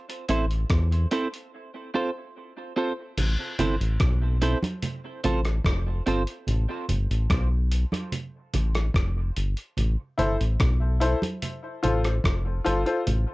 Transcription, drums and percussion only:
0.10 closed hi-hat
0.29 closed hi-hat
0.51 closed hi-hat
0.70 kick, cross-stick, closed hi-hat
0.92 closed hi-hat
1.11 closed hi-hat
1.34 closed hi-hat
3.18 closed hi-hat, crash, low conga
3.59 closed hi-hat, low conga
3.81 closed hi-hat
4.00 kick, cross-stick, closed hi-hat
4.42 closed hi-hat
4.62 closed hi-hat, high conga
4.82 closed hi-hat, low conga
5.24 closed hi-hat, low conga
5.45 cross-stick, closed hi-hat
5.65 kick, cross-stick, closed hi-hat
6.07 closed hi-hat
6.27 closed hi-hat
6.47 closed hi-hat, low conga
6.89 closed hi-hat, low conga
7.11 closed hi-hat
7.30 kick, cross-stick, closed hi-hat
7.72 closed hi-hat
7.92 closed hi-hat, high conga
8.12 closed hi-hat, low conga
8.54 closed hi-hat, low conga
8.75 cross-stick, closed hi-hat
8.94 kick, cross-stick, closed hi-hat
9.37 closed hi-hat
9.57 closed hi-hat
9.77 closed hi-hat, low conga
10.19 closed hi-hat, low conga
10.41 closed hi-hat
10.60 kick, cross-stick, closed hi-hat
11.01 closed hi-hat
11.22 closed hi-hat, high conga
11.42 closed hi-hat, low conga
11.83 closed hi-hat, low conga
12.04 cross-stick, closed hi-hat
12.24 kick, cross-stick, closed hi-hat
12.66 closed hi-hat
12.86 closed hi-hat
13.07 closed hi-hat, low conga

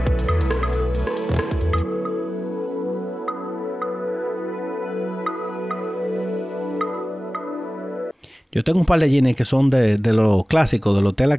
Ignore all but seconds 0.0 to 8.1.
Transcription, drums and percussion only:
0.07 kick
0.19 closed hi-hat
0.29 high woodblock
0.41 closed hi-hat
0.51 cross-stick
0.63 high woodblock
0.73 closed hi-hat
0.95 closed hi-hat
1.07 cross-stick
1.17 closed hi-hat
1.29 kick
1.32 kick
1.34 kick
1.36 kick, cross-stick
1.51 kick, closed hi-hat
1.61 closed hi-hat
1.73 closed hi-hat, high woodblock
1.78 closed hi-hat
2.05 high woodblock
3.28 high woodblock
3.82 high woodblock
5.26 high woodblock
5.71 high woodblock
6.81 high woodblock
7.35 high woodblock

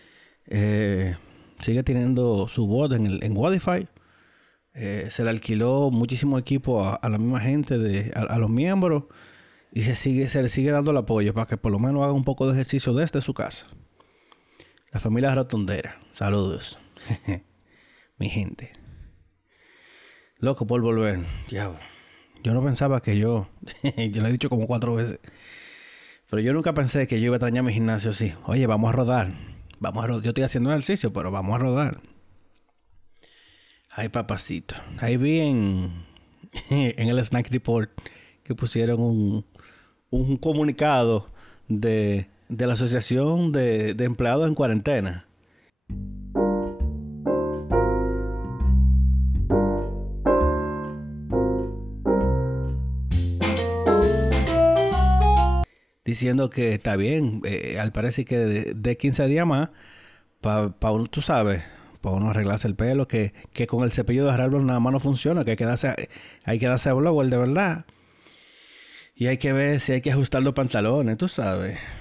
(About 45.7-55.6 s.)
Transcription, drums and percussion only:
53.11 kick, open hi-hat
53.41 snare
53.57 closed hi-hat
53.86 open hi-hat
54.02 kick, open hi-hat
54.31 snare
54.47 cross-stick, closed hi-hat
54.76 open hi-hat
54.92 kick, open hi-hat
55.37 closed hi-hat

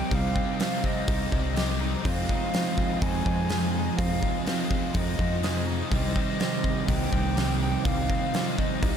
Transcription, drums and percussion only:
0.11 kick, open hi-hat
0.36 kick
0.60 snare, open hi-hat
0.84 kick
1.08 kick, open hi-hat
1.32 kick
1.56 snare, open hi-hat
2.05 kick, open hi-hat
2.29 kick
2.54 snare, open hi-hat
2.78 kick
3.02 kick, open hi-hat
3.26 kick
3.49 snare, open hi-hat
3.99 kick, open hi-hat
4.23 kick
4.47 snare, open hi-hat
4.71 kick
4.94 kick, open hi-hat
5.19 kick
5.43 snare, open hi-hat
5.91 kick, open hi-hat
6.16 kick
6.40 snare, open hi-hat
6.64 kick
6.88 kick, open hi-hat
7.13 kick
7.37 snare, open hi-hat
7.85 kick, open hi-hat
8.10 kick
8.34 snare, open hi-hat
8.58 kick
8.83 kick, open hi-hat

